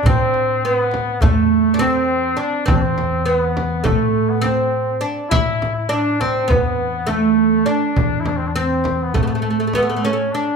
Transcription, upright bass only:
\new Staff \with { instrumentName = "Upright bass" } { \clef bass \time 9/8 \tempo 4. = 68 a,2 e,2 r8 | e,2 a,2 r8 | a,2 e,2 r8 | e,2 a,2 r8 | }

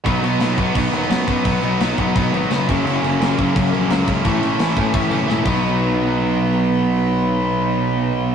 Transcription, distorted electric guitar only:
\new Staff \with { instrumentName = "Distorted electric guitar" } { \clef bass \time 4/4 \key b \major \tempo 4 = 172 <b, fis b dis'>8 <b, fis b dis'>8 <b, fis b dis'>8 <b, fis b dis'>8 <b, fis b dis'>8 <b, fis b dis'>8 <b, fis b dis'>8 <b, fis b dis'>8 | <b, fis b dis'>8 <b, fis b dis'>8 <b, fis b dis'>8 <b, fis b dis'>8 <b, fis b dis'>8 <b, fis b dis'>8 <b, fis b dis'>8 <fis, cis fis ais cis'>8 | <fis, cis fis ais cis'>8 <fis, cis fis ais cis'>8 <fis, cis fis ais cis'>8 <fis, cis fis ais cis'>8 <fis, cis fis ais cis'>8 <fis, cis fis ais cis'>8 <fis, cis fis ais cis'>8 <fis, cis fis ais cis'>8 | <a, e a cis' e'>8 <a, e a cis' e'>8 <a, e a cis' e'>8 <a, e a cis' e'>8 <a, e a cis' e'>8 <a, e a cis' e'>8 <a, e a cis' e'>8 <b, fis b dis'>8~ |
<b, fis b dis'>1~ | <b, fis b dis'>1 | }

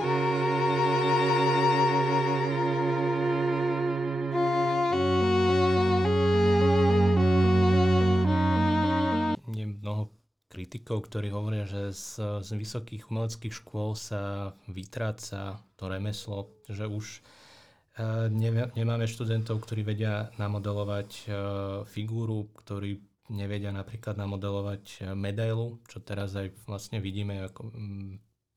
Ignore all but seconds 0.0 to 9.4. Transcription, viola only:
\new Staff \with { instrumentName = "Viola" } { \time 4/4 \key fis \major \tempo 4 = 53 fis'2 eis'4.~ eis'16 r16 | cis'16 ais16 cis'16 ais16 cis'16 ais16 cis'16 ais16 cis'16 ais16 cis'16 ais16 cis'16 ais16 cis'16 ais16 | }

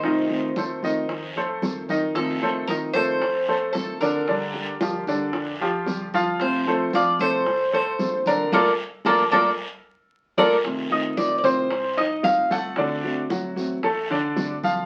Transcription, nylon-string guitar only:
\new Staff \with { instrumentName = "Nylon-string guitar" } { \time 4/4 \key f \mixolydian \tempo 4 = 113 <c ees a c' f'>8 <ees a c' f'>8 <ees a c' f'>8 <ees a c' f'>8 r4 <ees a c' f'>4 | <c ees a c' f'>8 <ees a c' f'>8 <ees a c' f'>8 <ees a c' f'>8 r4 <ees a c' f'>4 | <d g d' g'>8 <g d' g'>8 <d g d' g'>8 <g d' g'>8 r4 <d g d' g'>4 | <c f a c' f'>8 <f a c' f'>8 <f a c' f'>8 <f a c' f'>8 r4 <f a c' f'>4 |
<a bes d'>8 r8 <a bes d'>8 <a bes d'>8 r4. <a bes d'>8 | <c ees a c' f'>8 <ees a c' f'>8 <ees a c' f'>8 <ees a c' f'>8 r4 <a c' f'>4 | <d a c' fis'>8 <a c' fis'>8 <d a c' fis'>8 <a c' fis'>8 r4 <d a c' fis'>4 | }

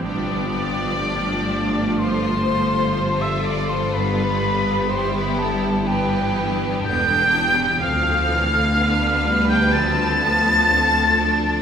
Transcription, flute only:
\new Staff \with { instrumentName = "Flute" } { \time 4/4 \key g \mixolydian \tempo 4 = 62 d'''2 c'''4~ c'''16 e'''16 d'''16 c'''16 | b''4 c'''16 b''16 a''8 g''8. r16 g'''4 | f'''4.~ f'''16 g'''16 a'''2 | }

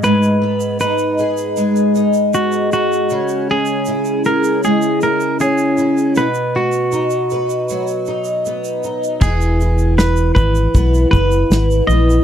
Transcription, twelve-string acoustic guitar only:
\new Staff \with { instrumentName = "Twelve-string acoustic guitar" } { \time 4/4 \key e \lydian \tempo 4 = 78 gis,8 b8 dis'8 gis'8 gis8 dis'8 b8 dis'8 | cis8 cis'8 e'8 gis'8 gis8 e'8 cis'8 e'8 | b,8 b8 dis'8 b'8 fis8 dis'8 b8 dis'8 | e8 e'8 b'8 e'8 b8 b'8 e'8 b8 | }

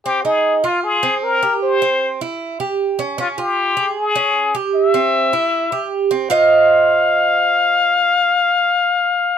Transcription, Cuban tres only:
\new Staff \with { instrumentName = "Cuban tres" } { \time 4/4 \key c \phrygian \tempo 4 = 154 c'8 ees'4 f'4 c'4 g'8~ | g'8 c'4 e'4 g'4 des'8 | des'8 f'4 aes'4 des'4 g'8~ | g'8 c'4 e'4 g'4 c'8 |
<f' c'' ees''>1~ | <f' c'' ees''>1 | }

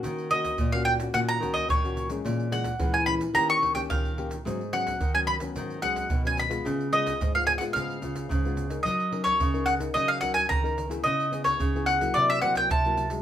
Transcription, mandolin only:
\new Staff \with { instrumentName = "Mandolin" } { \time 4/4 \key ees \minor \tempo 4 = 109 r8 ees''8. f''16 g''8 ges''16 bes''8 ees''16 des''8. r16 | r8 ges''8. aes''16 ces'''8 bes''16 des'''8 g''16 f''8. r16 | r8 ges''8. aes''16 ces'''8 r8 ges''8. aes''16 ces'''8 | r8 ees''8. f''16 aes''16 ges''16 f''4. r8 |
ees''8. des''8. ges''8 ees''16 f''16 ges''16 aes''16 bes''8. r16 | ees''8. des''8. ges''8 d''16 e''16 fis''16 g''16 a''8. r16 | }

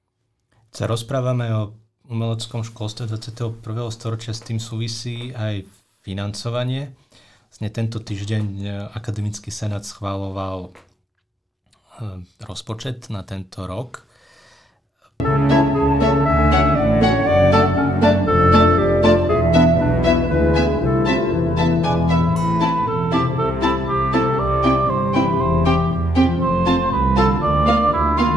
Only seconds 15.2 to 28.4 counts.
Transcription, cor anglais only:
\new Staff \with { instrumentName = "Cor anglais" } { \time 2/4 \key d \lydian \tempo 4 = 119 r2 | r2 | r2 | \key a \minor r2 |
r2 | r2 | r4 d'8 e'8 | b'4 a'8 g'8 |
a'8 e'8 g'8 a'8 | d''4 c''8 b'8 | c''8 g'8 r4 | c''4 b'8 a'8 |
d''4 e'8 f'8 | }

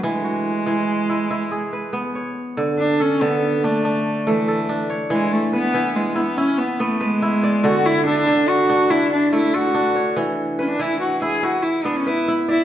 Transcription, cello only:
\new Staff \with { instrumentName = "Cello" } { \time 12/8 \key d \lydian \tempo 4. = 95 gis1~ gis4 r4 | r8 d'8 cis'8 b4 a4. e4. r8 | gis8 a8 b4 gis8 b8 cis'8 b8 a8 gis4. | fis'8 e'8 d'4 fis'4 e'8 d'8 e'8 fis'4. |
r4 cis'16 d'16 e'8 fis'8 gis'8 fis'8 e'8 d'16 cis'16 e'8 r8 e'8 | }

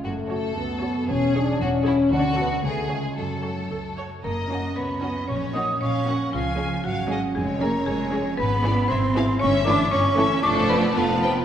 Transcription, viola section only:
\new Staff \with { instrumentName = "Viola section" } { \time 2/4 \key fis \minor \tempo 4 = 116 r8 <fis' cis''>8 r8 <fis' cis''>8 | r8 <gis' cis''>8 r8 <gis' cis''>8 | r8 <fis' a'>8 r8 <gis' cis''>8 | r8 <a' cis''>8 a'8 cis''8 |
\key fis \major r8 cis'8 r8 cis'8 | r8 <ais cis'>8 r8 <ais cis'>8 | r8 <gis cis'>8 r8 <gis cis'>8 | r8 <gis cis'>8 r8 <gis cis'>8 |
\key d \dorian r8 <e b>8 r8 <e b>8 | r8 <e a>8 r8 <e a>8 | <f a>4 <f b>4 | }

